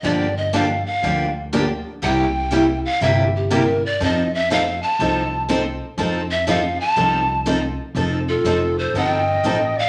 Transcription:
0.03 0.82 G1 medium
0.03 0.26 D3 medium
0.03 0.26 F3 medium
0.03 0.26 A#3 medium
0.03 0.26 D4 medium
0.03 0.26 G4 medium
0.03 0.39 D5 medium
0.37 0.56 D#5 medium
0.53 0.65 D3 medium
0.53 0.65 F3 medium
0.53 0.65 A#3 medium
0.53 0.65 D4 medium
0.53 0.65 G4 medium
0.53 0.85 F5 medium
0.86 1.32 F5 medium
1.02 1.82 D2 medium
1.02 1.25 D3 medium
1.02 1.25 F3 medium
1.02 1.25 A#3 medium
1.02 1.26 D4 medium
1.02 1.26 G4 medium
1.53 1.64 D3 medium
1.53 1.64 F3 medium
1.53 1.64 A#3 medium
1.53 1.65 D4 medium
1.53 1.65 G4 medium
2.02 2.81 C2 medium
2.02 2.24 C3 medium
2.02 2.25 G3 medium
2.02 2.25 A#3 medium
2.02 2.25 E4 medium
2.02 2.25 G4 medium
2.02 2.80 G5 medium
2.52 2.63 C3 medium
2.52 2.63 G3 medium
2.52 2.63 A#3 medium
2.52 2.64 E4 medium
2.52 2.64 G4 medium
2.85 3.05 F5 loud
3.01 3.80 G1 medium
3.01 3.23 C3 medium
3.01 3.23 G3 medium
3.01 3.24 A#3 medium
3.01 3.24 E4 medium
3.01 3.24 G4 medium
3.01 3.34 E5 medium
3.36 3.55 G4 medium
3.50 3.62 C3 medium
3.50 3.62 G3 medium
3.50 3.62 A#3 medium
3.50 3.62 E4 medium
3.50 3.63 G4 loud
3.50 3.84 A#4 medium
3.86 4.05 D5 medium
4.00 4.79 F2 medium
4.00 4.22 F3 medium
4.00 4.22 C4 medium
4.00 4.23 D#4 medium
4.00 4.23 A4 medium
4.00 4.33 D#5 medium
4.35 4.53 E5 medium
4.50 4.61 F3 medium
4.50 4.62 C4 medium
4.50 4.62 D#4 medium
4.50 4.62 A4 medium
4.50 4.82 F5 medium
4.83 5.45 A5 medium
4.99 5.78 C2 medium
4.99 5.21 F3 medium
4.99 5.22 C4 medium
4.99 5.22 D#4 medium
4.99 5.22 A4 medium
5.49 5.60 F3 medium
5.49 5.60 C4 medium
5.49 5.61 D#4 medium
5.49 5.61 A4 loud
5.97 6.77 F2 medium
5.97 6.20 F3 medium
5.97 6.20 C4 medium
5.97 6.20 D#4 medium
5.97 6.21 A4 medium
6.31 6.50 E5 medium
6.47 6.59 F3 medium
6.47 6.59 C4 medium
6.47 6.59 D#4 medium
6.47 6.59 A4 medium
6.47 6.82 F5 medium
6.80 7.47 A5 loud
6.97 7.76 C2 medium
6.97 7.19 F3 medium
6.97 7.19 C4 medium
6.97 7.19 D#4 medium
6.97 7.19 A4 medium
7.46 7.58 F3 medium
7.46 7.58 C4 medium
7.46 7.58 D#4 medium
7.46 7.59 A4 medium
7.95 8.35 F1 medium
7.95 8.18 F3 medium
7.95 8.18 C4 medium
7.95 8.18 D#4 medium
7.95 8.18 A4 medium
8.28 8.80 F4 medium
8.28 8.80 A4 medium
8.44 8.87 F1 medium
8.44 8.57 F3 medium
8.44 8.57 C4 medium
8.44 8.57 D#4 medium
8.44 8.58 A4 medium
8.78 8.99 A4 medium
8.78 8.98 C5 medium
8.94 9.36 G1 medium
8.94 9.17 F3 medium
8.94 9.17 C4 medium
8.94 9.18 D#4 medium
8.94 9.18 A4 medium
8.94 9.79 D#5 medium
8.94 9.09 F#5 medium
9.09 9.80 G5 medium
9.43 9.86 A1 medium
9.43 9.56 F3 medium
9.43 9.56 C4 medium
9.43 9.57 D#4 medium
9.43 9.57 A4 medium
9.77 9.88 D5 medium
9.77 9.88 F5 loud

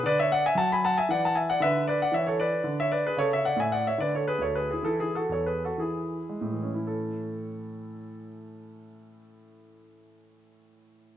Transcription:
0.03 0.44 D3 medium
0.03 0.17 B4 medium
0.03 0.18 D5 loud
0.19 0.31 C#5 medium
0.19 0.31 E5 medium
0.32 0.43 D5 medium
0.32 0.44 F#5 loud
0.46 0.57 E5 medium
0.46 0.57 G#5 loud
0.55 0.97 F#3 medium
0.55 0.69 F#5 medium
0.55 0.69 A5 loud
0.72 0.83 G#5 medium
0.72 0.83 B5 medium
0.85 0.95 F#5 medium
0.85 0.96 A5 loud
0.98 1.09 E5 medium
0.98 1.09 G#5 medium
1.09 1.50 E3 medium
1.09 1.22 D5 medium
1.09 1.22 F#5 medium
1.25 1.35 F#5 medium
1.25 1.36 A5 loud
1.35 1.47 E5 medium
1.35 1.47 G#5 medium
1.50 1.61 D5 medium
1.50 1.61 F#5 loud
1.60 2.01 D3 medium
1.60 1.85 B4 medium
1.60 1.83 E5 loud
1.88 1.99 B4 medium
1.88 1.99 D5 medium
2.02 2.13 D5 medium
2.02 2.13 F#5 medium
2.12 2.53 E3 medium
2.12 2.25 C#5 medium
2.12 2.25 E5 medium
2.27 2.38 A4 medium
2.27 2.38 C#5 medium
2.40 2.75 B4 medium
2.40 2.77 D5 medium
2.64 3.05 D3 medium
2.80 2.91 C#5 medium
2.80 2.91 E5 medium
2.92 3.03 B4 medium
2.92 3.03 D5 medium
3.07 3.18 G#4 medium
3.07 3.18 B4 medium
3.17 3.49 C#3 medium
3.17 3.30 A4 medium
3.17 3.30 C#5 loud
3.33 3.44 C#5 medium
3.33 3.45 E5 medium
3.45 3.57 D5 medium
3.45 3.57 F#5 medium
3.56 3.89 A2 medium
3.56 3.72 G#5 medium
3.61 3.71 E5 medium
3.72 3.84 D5 medium
3.72 3.85 F#5 medium
3.87 3.99 C#5 medium
3.87 3.99 E5 medium
3.98 4.32 D3 medium
3.98 4.12 B4 medium
3.98 4.13 D5 medium
4.15 4.27 A4 medium
4.15 4.27 C#5 medium
4.28 4.40 G#4 medium
4.28 4.41 B4 medium
4.38 4.74 D2 soft
4.38 4.55 C#5 medium
4.44 4.55 A4 medium
4.55 4.69 G#4 medium
4.55 4.69 B4 medium
4.71 4.84 E4 medium
4.71 4.85 G#4 medium
4.83 5.20 E3 medium
4.83 4.99 E4 medium
4.83 4.99 A4 medium
5.00 5.15 E4 medium
5.00 5.15 G#4 medium
5.15 5.30 F#4 medium
5.15 5.31 A4 medium
5.29 5.68 E2 soft
5.29 5.47 C#5 medium
5.33 5.47 A4 soft
5.46 5.62 G#4 medium
5.46 5.62 B4 medium
5.65 5.79 F#4 soft
5.65 5.80 A4 medium
5.78 6.19 E3 soft
5.78 6.73 E4 soft
5.78 6.70 G#4 medium
6.29 6.74 G#3 soft
6.41 9.72 A2 soft
6.52 9.83 E3 soft
6.63 9.94 C#4 soft
6.74 10.05 E4 soft
6.87 10.18 A4 medium

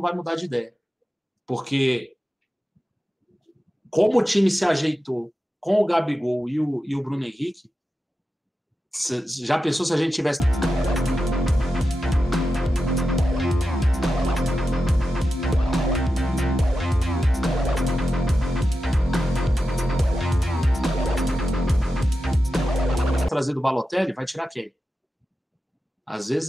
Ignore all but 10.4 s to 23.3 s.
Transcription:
10.40 10.62 C2 loud
10.40 23.28 C3 medium
10.40 23.28 F3 medium
10.40 23.28 C4 medium
10.40 23.28 F4 medium
10.40 13.17 F5 medium
10.40 23.28 F5 medium
10.40 16.90 C6 loud
10.40 kick loud
10.40 closed hi-hat medium
10.53 shaker medium
10.63 10.83 F1 medium
10.63 snare loud
10.63 clap medium
10.63 closed hi-hat medium
10.63 ride medium
10.84 10.94 G#1 loud
10.84 closed hi-hat medium
10.96 11.15 F1 loud
10.96 shaker medium
11.06 closed hi-hat medium
11.06 ride soft
11.17 11.79 F1 loud
11.27 closed hi-hat medium
11.48 kick loud
11.48 closed hi-hat medium
11.48 ride medium
11.81 kick medium
11.81 snare soft
11.81 closed hi-hat medium
11.91 closed hi-hat medium
11.91 ride soft
12.02 12.11 C2 loud
12.12 12.74 F1 loud
12.12 kick loud
12.12 closed hi-hat medium
12.33 snare loud
12.33 clap medium
12.33 closed hi-hat medium
12.33 ride medium
12.54 closed hi-hat medium
12.66 kick medium
12.76 13.17 F1 medium
12.76 closed hi-hat medium
12.76 ride soft
12.97 closed hi-hat medium
12.97 shaker medium
13.18 13.38 F1 loud
13.18 16.58 A#5 medium
13.18 kick loud
13.18 closed hi-hat medium
13.18 ride medium
13.40 13.81 F2 loud
13.51 kick medium
13.51 closed hi-hat medium
13.61 closed hi-hat medium
13.61 ride soft
13.82 14.02 C2 loud
13.82 kick loud
13.82 closed hi-hat medium
13.94 shaker medium
14.03 14.23 F1 loud
14.03 snare loud
14.03 clap loud
14.03 closed hi-hat medium
14.03 ride medium
14.25 14.35 G#1 loud
14.25 closed hi-hat medium
14.36 14.56 F1 loud
14.36 shaker medium
14.46 closed hi-hat medium
14.46 ride soft
14.58 15.20 F1 medium
14.67 closed hi-hat medium
14.89 kick loud
14.89 closed hi-hat medium
14.89 ride medium
15.21 kick medium
15.21 snare soft
15.21 closed hi-hat medium
15.31 closed hi-hat medium
15.31 ride soft
15.43 15.51 C2 loud
15.52 15.72 F1 loud
15.52 kick loud
15.52 closed hi-hat medium
15.74 15.94 F1 loud
15.74 snare loud
15.74 clap medium
15.74 closed hi-hat medium
15.74 ride medium
15.95 16.57 C2 medium
15.95 closed hi-hat medium
16.07 kick medium
16.16 closed hi-hat medium
16.16 ride soft
16.38 closed hi-hat medium
16.38 shaker medium
16.59 16.79 F1 medium
16.59 19.98 F5 medium
16.59 kick loud
16.59 closed hi-hat medium
16.59 ride medium
16.80 17.21 F2 loud
16.88 23.28 A#5 medium
16.92 kick medium
16.92 closed hi-hat medium
17.01 closed hi-hat medium
17.01 ride soft
17.23 17.42 C2 loud
17.23 kick loud
17.23 closed hi-hat medium
17.34 shaker medium
17.44 17.64 F1 loud
17.44 snare loud
17.44 clap medium
17.44 closed hi-hat medium
17.44 ride medium
17.65 17.75 G#1 loud
17.65 closed hi-hat medium
17.77 17.96 F1 loud
17.77 shaker medium
17.87 closed hi-hat medium
17.87 ride soft
17.98 18.60 F1 medium
18.08 closed hi-hat medium
18.29 kick loud
18.29 closed hi-hat medium
18.29 ride medium
18.62 kick medium
18.62 snare soft
18.62 closed hi-hat medium
18.72 closed hi-hat medium
18.72 ride soft
18.83 18.91 C2 loud
18.93 19.55 F1 loud
18.93 kick loud
18.93 closed hi-hat medium
19.14 snare loud
19.14 clap medium
19.14 closed hi-hat medium
19.14 ride medium
19.36 closed hi-hat medium
19.47 kick medium
19.57 19.98 F1 loud
19.57 closed hi-hat medium
19.57 ride soft
19.78 closed hi-hat medium
19.78 shaker medium
19.99 20.19 F1 medium
19.99 23.28 A#5 medium
19.99 kick loud
19.99 closed hi-hat medium
19.99 ride medium
20.21 20.62 F2 loud
20.32 kick medium
20.32 closed hi-hat medium
20.42 closed hi-hat medium
20.42 ride soft
20.63 20.83 C2 loud
20.63 kick loud
20.63 closed hi-hat medium
20.75 shaker medium
20.84 21.04 F1 loud
20.84 snare loud
20.84 clap medium
20.84 closed hi-hat medium
20.84 ride medium
21.06 21.15 G#1 loud
21.06 closed hi-hat medium
21.17 21.37 F1 loud
21.17 shaker medium
21.27 closed hi-hat medium
21.27 ride medium
21.39 22.01 F1 loud
21.48 closed hi-hat medium
21.69 kick loud
21.69 closed hi-hat medium
21.69 ride medium
22.02 kick medium
22.02 snare soft
22.02 closed hi-hat medium
22.12 closed hi-hat medium
22.12 ride soft
22.24 22.32 C2 loud
22.33 kick loud
22.33 closed hi-hat medium
22.45 shaker medium
22.55 22.96 G1 loud
22.55 snare loud
22.55 clap loud
22.55 closed hi-hat medium
22.55 ride medium
22.76 closed hi-hat medium
22.97 23.28 C2 loud
22.97 closed hi-hat medium
22.97 ride soft
23.18 closed hi-hat medium
23.18 shaker medium

